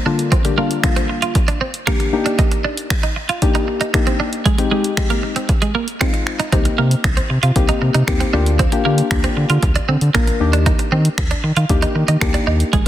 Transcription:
0.06 synth stab D3 G3 A#3 D4 F4, clean electric guitar D4
0.19 closed hi-hat
0.32 clean electric guitar C4, kick, closed hi-hat
0.45 synth stab D3 G3 A#3 D4 G4, muted clean electric guitar stroke, closed hi-hat
0.57 synth stab D3 G3 A#3 D4 F4, clean electric guitar A#3
0.71 closed hi-hat
0.83 synth stab D3 G3 A#3 D4 F4, finger snap, kick, closed hi-hat
0.96 clean electric guitar C4, closed hi-hat
1.10 muted clean electric guitar stroke
1.22 clean electric guitar F4, closed hi-hat
1.35 muted clean electric guitar stroke, kick, closed hi-hat
1.48 clean electric guitar D4, closed hi-hat
1.61 clean electric guitar C4
1.74 closed hi-hat
1.87 synth stab D3 G3 A#3 D4 G4, clean electric guitar A#3, finger snap, kick, closed hi-hat
2.00 muted clean electric guitar stroke, closed hi-hat
2.13 synth stab A#3 D4 D#4 G4
2.26 clean electric guitar D4, closed hi-hat
2.39 clean electric guitar D#4, kick, closed hi-hat
2.51 muted clean electric guitar stroke, closed hi-hat
2.65 clean electric guitar D4
2.77 closed hi-hat
2.90 finger snap, kick, closed hi-hat
3.03 clean electric guitar D#4, closed hi-hat
3.16 muted clean electric guitar stroke
3.29 clean electric guitar F4, closed hi-hat
3.42 synth stab A#3 D4 D#4 G4, kick, closed hi-hat
3.55 clean electric guitar D#4, closed hi-hat
3.68 muted clean electric guitar stroke
3.81 clean electric guitar D#4, closed hi-hat
3.94 synth stab A#3 D4 D#4 G4, finger snap, muted clean electric guitar stroke, kick, closed hi-hat
4.07 clean electric guitar C4, closed hi-hat
4.20 clean electric guitar D4
4.33 closed hi-hat
4.46 clean electric guitar G#3, kick, closed hi-hat
4.58 synth stab G#3 C4 D#4 G4, muted clean electric guitar stroke, closed hi-hat
4.71 synth stab G#3 C4 D#4 G4, clean electric guitar G#3
4.84 closed hi-hat
4.97 synth stab G#3 C4 D#4 G4, finger snap, kick, closed hi-hat
5.10 clean electric guitar A#3, closed hi-hat
5.23 muted clean electric guitar stroke
5.36 clean electric guitar C4, closed hi-hat
5.49 muted clean electric guitar stroke, kick, closed hi-hat
5.62 clean electric guitar G#3, closed hi-hat
5.75 clean electric guitar A#3
5.88 closed hi-hat
6.01 synth stab G#3 C4 D#4 F4, clean electric guitar C4, finger snap, kick, closed hi-hat
6.14 muted clean electric guitar stroke, closed hi-hat
6.27 finger snap
6.40 clean electric guitar D#4, closed hi-hat
6.52 analog synth bass C2, synth stab A#3 C4 D#4 G4, clean electric guitar C4, kick, closed hi-hat
6.65 muted clean electric guitar stroke, closed hi-hat
6.78 analog synth bass C3, clean electric guitar A#3
6.91 closed hi-hat
7.04 analog synth bass C2, finger snap, kick, closed hi-hat
7.17 clean electric guitar C4, closed hi-hat
7.30 analog synth bass C3, muted clean electric guitar stroke
7.43 analog synth bass C3, clean electric guitar F4, closed hi-hat
7.56 analog synth bass C2, synth stab A#3 C4 D#4 G4, kick, closed hi-hat
7.69 clean electric guitar D#4, closed hi-hat
7.82 analog synth bass C3, muted clean electric guitar stroke
7.94 analog synth bass C3, clean electric guitar D#4, closed hi-hat
8.07 analog synth bass D#2, synth stab A#3 C4 D#4 G4, finger snap, muted clean electric guitar stroke, kick, closed hi-hat
8.20 clean electric guitar C4, closed hi-hat
8.33 analog synth bass D2, synth stab A#3 D4 F4 G4, clean electric guitar D4
8.46 closed hi-hat
8.59 clean electric guitar C4, kick, closed hi-hat
8.72 synth stab A#3 D4 F4 G4, muted clean electric guitar stroke, closed hi-hat
8.85 analog synth bass D3, synth stab A#3 D4 F4 G4, clean electric guitar A#3
8.98 closed hi-hat
9.11 analog synth bass D2, synth stab A#3 D4 F4 G4, finger snap, kick, closed hi-hat
9.24 clean electric guitar C4, closed hi-hat
9.37 analog synth bass D3, muted clean electric guitar stroke
9.50 analog synth bass D3, clean electric guitar F4, closed hi-hat
9.63 analog synth bass D2, muted clean electric guitar stroke, kick, closed hi-hat
9.75 clean electric guitar D4, closed hi-hat
9.89 analog synth bass D3, clean electric guitar C4
10.01 analog synth bass D3, closed hi-hat
10.14 analog synth bass A#1, synth stab A#3 D4 F4 A#4, clean electric guitar A#3, finger snap, kick, closed hi-hat
10.27 muted clean electric guitar stroke, closed hi-hat
10.40 analog synth bass D#2, synth stab A#3 D4 D#4 G4
10.53 clean electric guitar D4, closed hi-hat
10.66 clean electric guitar D#4, kick, closed hi-hat
10.79 muted clean electric guitar stroke, closed hi-hat
10.92 analog synth bass D#3, clean electric guitar C4
11.05 closed hi-hat
11.18 analog synth bass D#2, finger snap, kick, closed hi-hat
11.31 clean electric guitar D4, closed hi-hat
11.44 analog synth bass D#3, muted clean electric guitar stroke
11.56 analog synth bass D#3, clean electric guitar F4, closed hi-hat
11.69 analog synth bass D#2, synth stab A#3 D4 D#4 G4, kick, closed hi-hat
11.82 clean electric guitar D#4, closed hi-hat
11.95 analog synth bass D#3, muted clean electric guitar stroke
12.08 analog synth bass D#3, clean electric guitar D#4, closed hi-hat
12.21 analog synth bass D2, synth stab A#3 D4 D#4 G4, finger snap, muted clean electric guitar stroke, kick, closed hi-hat
12.34 clean electric guitar D4, closed hi-hat
12.47 analog synth bass D#2, clean electric guitar D#4
12.60 closed hi-hat
12.73 analog synth bass G#1, clean electric guitar G#3, kick, closed hi-hat

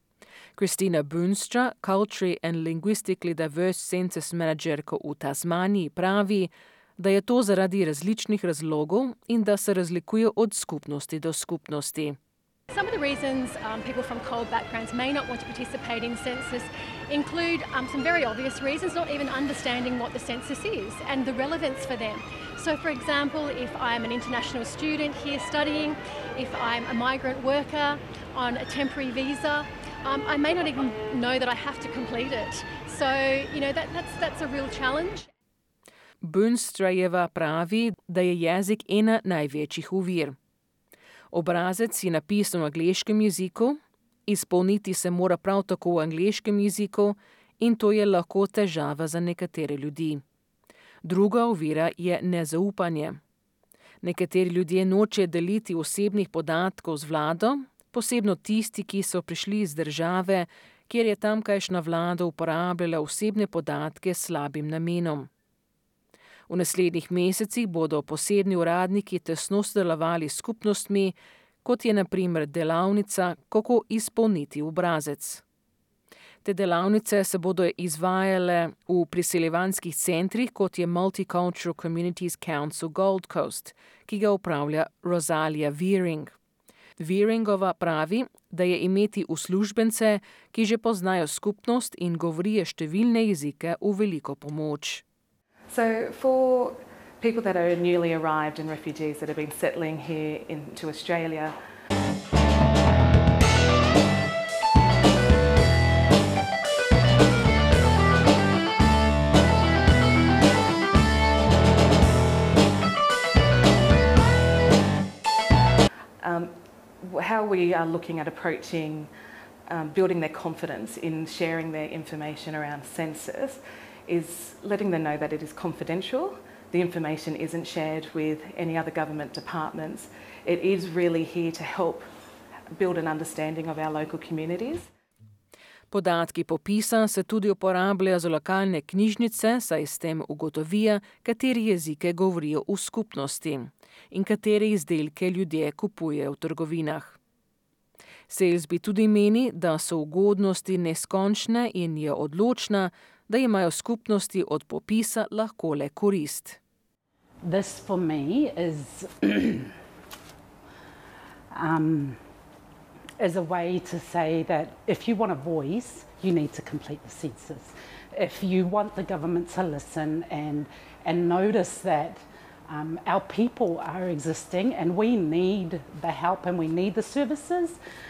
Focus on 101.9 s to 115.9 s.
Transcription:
Already playing: picked electric bass G1, distorted electric guitar G2 D3 G3
102.33 picked electric bass D2, distorted electric guitar D3 A3 D4, snare
102.48 snare
102.61 mid tom
102.74 snare
102.86 picked electric bass E1, distorted electric guitar E2 B2 E3, mid tom
103.00 mid tom
103.14 kick
103.27 kick
103.40 picked electric bass E1, distorted electric guitar E2 B2 E3, electric slide guitar A4, kick, crash
103.56 electric slide guitar B4
103.69 electric slide guitar D5
103.81 electric slide guitar E5, snare
103.94 picked electric bass G1, distorted electric guitar G2 D3 G3, snare, open hi-hat
104.48 open hi-hat
104.63 electric slide guitar A5
104.75 picked electric bass B1, distorted electric guitar B2 F#3 B3, kick
104.89 electric slide guitar E5, snare
105.03 electric slide guitar D5, snare, open hi-hat
105.16 electric slide guitar B4
105.30 picked electric bass D2, distorted electric guitar D3 A3 D4, kick
105.56 picked electric bass E1, distorted electric guitar E2 B2 E3, electric slide guitar E5, kick, open hi-hat
106.10 picked electric bass G1, distorted electric guitar G2 D3 G3, snare, open hi-hat
106.37 electric slide guitar G5
106.52 electric slide guitar E5
106.65 electric slide guitar D5, open hi-hat
106.78 electric slide guitar B4
106.91 picked electric bass B1, distorted electric guitar B2 F#3 B3, electric slide guitar E5, kick
107.05 electric slide guitar D5, snare
107.18 electric slide guitar B4, snare, open hi-hat
107.32 electric slide guitar A#4
107.44 picked electric bass D2, distorted electric guitar D3 A3 D4, electric slide guitar A4, kick
107.58 electric slide guitar D5
107.71 picked electric bass E1, distorted electric guitar E2 B2 E3, electric slide guitar B4, kick, open hi-hat
107.84 electric slide guitar A4
107.98 electric slide guitar G4
108.11 electric slide guitar B4, snare
108.25 picked electric bass G1, distorted electric guitar G2 D3 G3, electric slide guitar A4, snare, open hi-hat
108.39 electric slide guitar G4
108.53 electric slide guitar E4
108.66 electric slide guitar A4
108.80 picked electric bass D2, distorted electric guitar D3 A3 D4, electric slide guitar A4, kick, open hi-hat
109.33 picked electric bass E1, distorted electric guitar E2 B2 E3, electric slide guitar B4, snare, open hi-hat
109.48 electric slide guitar A4
109.62 electric slide guitar E4
109.75 electric slide guitar G4
109.87 picked electric bass E1, distorted electric guitar E2 B2 E3, electric slide guitar B4, kick, open hi-hat
110.01 electric slide guitar A4
110.15 electric slide guitar E4
110.28 electric slide guitar G4
110.40 picked electric bass G1, distorted electric guitar G2 D3 G3, electric slide guitar B4, snare, open hi-hat
110.54 electric slide guitar A4
110.68 electric slide guitar E4
110.82 electric slide guitar G4
110.94 picked electric bass D2, distorted electric guitar D3 A3 D4, electric slide guitar A4, kick, open hi-hat
111.36 snare
111.47 picked electric bass E1, distorted electric guitar E2 B2 E3, snare
111.63 snare
111.77 snare
111.90 snare
112.01 picked electric bass E1, distorted electric guitar E2 B2 E3, kick, open hi-hat
112.54 picked electric bass G1, distorted electric guitar G2 D3 G3, snare, open hi-hat
112.83 electric slide guitar E5
112.97 electric slide guitar D5
113.10 electric slide guitar B4, open hi-hat
113.24 electric slide guitar E5
113.35 picked electric bass B1, distorted electric guitar B2 F#3 B3, electric slide guitar D5, kick
113.51 electric slide guitar B4
113.63 electric slide guitar E5, snare, open hi-hat
113.77 electric slide guitar D5
113.89 picked electric bass D2, distorted electric guitar D3 A3 D4, electric slide guitar B4, kick
114.15 picked electric bass E1, distorted electric guitar E2 B2 E3, electric slide guitar B4, kick, open hi-hat
114.69 picked electric bass G1, distorted electric guitar G2 D3 G3, snare, open hi-hat
115.24 electric slide guitar A5, open hi-hat
115.39 electric slide guitar E5
115.50 picked electric bass B1, distorted electric guitar B2 F#3 B3, electric slide guitar A5, kick
115.66 electric slide guitar E5
115.78 electric slide guitar D5, snare, open hi-hat

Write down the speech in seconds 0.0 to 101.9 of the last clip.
Kristina Bunstra, Culture and Linguistically Diverse Census Managerko v Tasmaniji, pravi, da je to zaradi različnih razlogov in da se razlikuje od skupnosti do skupnosti. Some of the reasons um, people from cold backgrounds may not want to participate in census include um, some very obvious reasons, not even understanding what the census is and the relevance for them. So, for example, if I'm an international student here studying, if I'm a migrant worker on a temporary visa, um, I may not even know that I have to complete it. So, you know, that, that's, that's a real challenge. Bunstrajeva pravi, da je jezik ena največjih uvir. Obrazec je napisan v angleškem jeziku, izpolniti se mora prav tako v angleškem jeziku, in to je lahko težava za nekatere ljudi. Druga ovira je nezaupanje. Nekateri ljudje noče deliti osebnih podatkov z vlado, posebno tisti, ki so prišli iz države, kjer je tamkajšnja vlada uporabljala osebne podatke s slabim namenom. V naslednjih mesecih bodo posebni uradniki tesno sodelovali s skupnostmi, kot je naprimer delavnica, kako izpolniti obrazec. Te delavnice se bodo izvajale v priseljevanskih centrih, kot je Multicultural Communities Council Gold Coast, ki ga upravlja Rosalia Veering. Veeringova pravi, da je imeti uslužbence, ki že poznajo skupnost in govorijo številne jezike, v veliko pomoč. So, for people that are newly arrived and refugees that have been settling here into Australia,